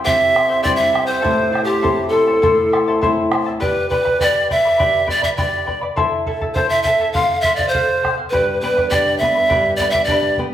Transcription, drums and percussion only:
0.07 bombo low medium
0.36 bombo rim medium
0.66 bombo low medium
0.95 bombo rim medium
1.25 bombo low medium
1.55 bombo rim soft
1.85 bombo low medium
2.43 bombo low medium
2.73 bombo rim medium
3.03 bombo low medium
3.32 bombo rim medium
3.62 bombo low medium
3.91 bombo low medium
4.07 bombo low soft
4.21 bombo low medium
4.51 bombo low medium
4.80 bombo low medium
5.08 bombo low medium
5.23 bombo low medium
5.38 bombo low medium
5.68 bombo low medium
5.97 bombo low medium
6.27 bombo low medium
6.42 bombo low medium
6.56 bombo low medium
6.85 bombo low medium
7.15 bombo low medium
7.44 bombo low medium
7.59 bombo low medium
7.75 bombo low medium
8.05 bombo rim soft
8.05 bombo low soft
8.35 bombo low medium
8.78 bombo low medium
8.92 bombo low medium
9.22 bombo low soft
9.51 bombo low medium
9.80 bombo low medium
9.94 bombo low medium
10.08 bombo low medium
10.38 bombo low soft

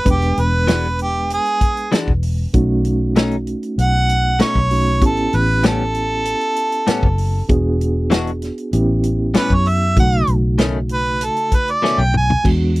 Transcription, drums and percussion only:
0.06 kick loud
0.06 closed hi-hat medium
0.22 closed hi-hat soft
0.37 closed hi-hat medium
0.68 snare loud
0.68 closed hi-hat medium
0.99 closed hi-hat medium
1.30 closed hi-hat medium
1.46 closed hi-hat soft
1.61 kick medium
1.61 closed hi-hat medium
1.77 closed hi-hat soft
1.92 snare loud
1.92 closed hi-hat medium
2.08 kick medium
2.23 open hi-hat medium
2.54 kick medium
2.54 closed hi-hat medium
2.85 closed hi-hat medium
3.16 snare loud
3.16 closed hi-hat medium
3.31 closed hi-hat soft
3.47 closed hi-hat medium
3.63 closed hi-hat soft
3.78 closed hi-hat medium
4.09 closed hi-hat medium
4.39 snare loud
4.39 closed hi-hat medium
4.55 kick medium
4.71 open hi-hat medium
5.01 kick loud
5.01 closed hi-hat medium
5.17 closed hi-hat soft
5.33 closed hi-hat medium
5.63 snare loud
5.63 closed hi-hat medium
5.95 closed hi-hat medium
6.25 closed hi-hat medium
6.41 closed hi-hat soft
6.56 closed hi-hat medium
6.72 closed hi-hat soft
6.87 snare loud
6.87 closed hi-hat medium
7.03 kick medium
7.18 open hi-hat medium
7.49 kick loud
7.49 closed hi-hat medium
7.81 closed hi-hat medium
8.11 snare loud
8.11 closed hi-hat medium
8.27 closed hi-hat soft
8.42 snare soft
8.42 closed hi-hat medium
8.58 closed hi-hat soft
8.73 closed hi-hat medium
9.03 closed hi-hat medium
9.34 snare loud
9.34 closed hi-hat medium
9.50 kick medium
9.65 open hi-hat medium
9.96 kick loud
9.96 closed hi-hat medium
10.12 closed hi-hat soft
10.27 closed hi-hat medium
10.58 snare loud
10.58 closed hi-hat medium
10.89 closed hi-hat medium
11.21 closed hi-hat medium
11.37 closed hi-hat soft
11.52 kick medium
11.52 closed hi-hat medium
11.68 closed hi-hat soft
11.84 snare medium
12.14 mid tom medium
12.30 floor tom medium
12.45 kick loud
12.45 crash loud
12.76 closed hi-hat medium

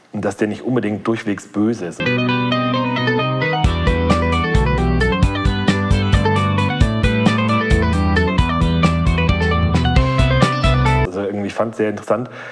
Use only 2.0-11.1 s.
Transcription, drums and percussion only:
3.64 kick loud
3.64 closed hi-hat medium
3.87 kick medium
3.87 closed hi-hat soft
4.10 snare loud
4.10 closed hi-hat medium
4.32 closed hi-hat medium
4.55 kick medium
4.55 closed hi-hat medium
4.78 closed hi-hat medium
5.00 closed hi-hat medium
5.23 kick loud
5.23 closed hi-hat medium
5.45 kick medium
5.45 closed hi-hat medium
5.68 snare loud
5.68 closed hi-hat medium
5.91 kick medium
5.91 snare soft
5.91 closed hi-hat medium
6.12 kick loud
6.12 closed hi-hat medium
6.36 snare soft
6.36 closed hi-hat medium
6.58 closed hi-hat medium
6.81 kick loud
6.81 closed hi-hat medium
7.03 kick medium
7.03 closed hi-hat medium
7.26 snare loud
7.26 closed hi-hat medium
7.48 closed hi-hat medium
7.70 kick medium
7.70 closed hi-hat medium
7.93 closed hi-hat medium
8.16 closed hi-hat medium
8.38 kick loud
8.38 closed hi-hat medium
8.61 kick medium
8.61 closed hi-hat medium
8.84 snare loud
8.84 closed hi-hat medium
9.06 kick medium
9.06 closed hi-hat medium
9.29 kick loud
9.41 snare medium
9.63 mid tom medium
9.74 snare medium
9.85 floor tom medium
9.96 kick loud
9.96 crash loud
10.19 kick medium
10.19 closed hi-hat medium
10.42 snare loud
10.42 closed hi-hat medium
10.64 kick medium
10.64 closed hi-hat medium
10.86 closed hi-hat medium

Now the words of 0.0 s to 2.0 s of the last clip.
Und dass der nicht unbedingt durchwegs böse ist.